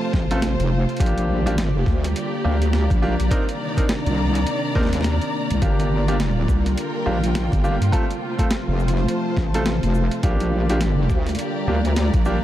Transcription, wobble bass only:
0.14 0.57 A1 loud
0.60 0.86 F1 loud
1.00 1.85 A#1 loud
1.86 2.14 D2 loud
2.45 2.88 D2 loud
2.90 3.17 A#1 loud
3.20 3.29 A#1 loud
4.06 4.45 C2 loud
4.76 5.19 D#2 medium
5.51 5.60 C2 loud
5.62 6.47 G1 loud
6.48 6.75 C2 loud
7.06 7.50 A#1 medium
7.52 7.78 G1 loud
7.81 7.91 G2 loud
8.68 9.06 F1 medium
9.37 9.80 A1 medium
9.83 10.09 F1 loud
10.23 11.08 A#1 loud
11.10 11.37 D2 loud
11.67 12.11 D2 loud
12.13 12.40 A#1 loud

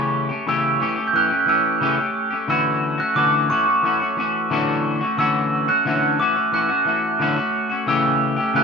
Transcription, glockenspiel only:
0.00 0.49 C#6 medium
0.49 1.10 E6 medium
1.07 1.14 G6 medium
1.16 1.50 F#6 loud
1.49 2.12 E6 medium
2.50 3.01 E6 medium
3.00 3.17 F#6 medium
3.16 3.47 D6 medium
3.50 4.80 C#6 medium
5.19 5.65 E6 medium
5.69 6.16 F#6 medium
6.20 6.51 D6 medium
6.54 7.50 F#6 medium
7.88 8.57 E6 medium
8.56 8.63 F#6 medium

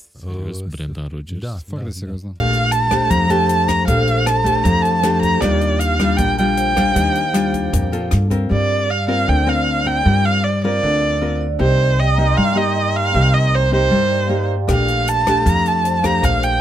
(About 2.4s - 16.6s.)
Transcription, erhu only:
2.40 2.73 F5 medium
2.72 3.11 A5 loud
3.10 3.32 A#5 medium
3.30 3.70 A5 medium
3.68 3.87 A#5 medium
3.87 4.28 F5 medium
4.26 4.65 A5 medium
4.64 4.84 A#5 medium
4.82 5.21 A5 medium
5.22 5.42 A#5 medium
5.41 5.81 D5 medium
5.80 6.18 F5 medium
6.17 6.37 G5 medium
6.39 8.08 G5 medium
8.52 8.92 D5 medium
8.91 9.09 F5 medium
9.09 9.31 F5 medium
9.29 9.51 G5 medium
9.49 9.89 F5 medium
9.87 10.27 G5 medium
10.25 10.45 F5 medium
10.44 10.63 D5 medium
10.64 11.37 D5 medium
11.61 12.01 C5 medium
12.00 12.39 D#5 medium
12.37 12.59 F5 medium
12.58 12.98 D#5 medium
12.96 13.35 F5 medium
13.34 13.56 D#5 medium
13.55 13.73 C5 medium
13.73 14.46 C5 loud
14.72 15.11 F5 medium
15.09 15.51 A5 loud
15.49 15.70 A#5 medium
15.68 16.07 A5 medium
16.06 16.26 A#5 medium
16.25 16.46 F5 medium
16.44 16.61 G5 medium

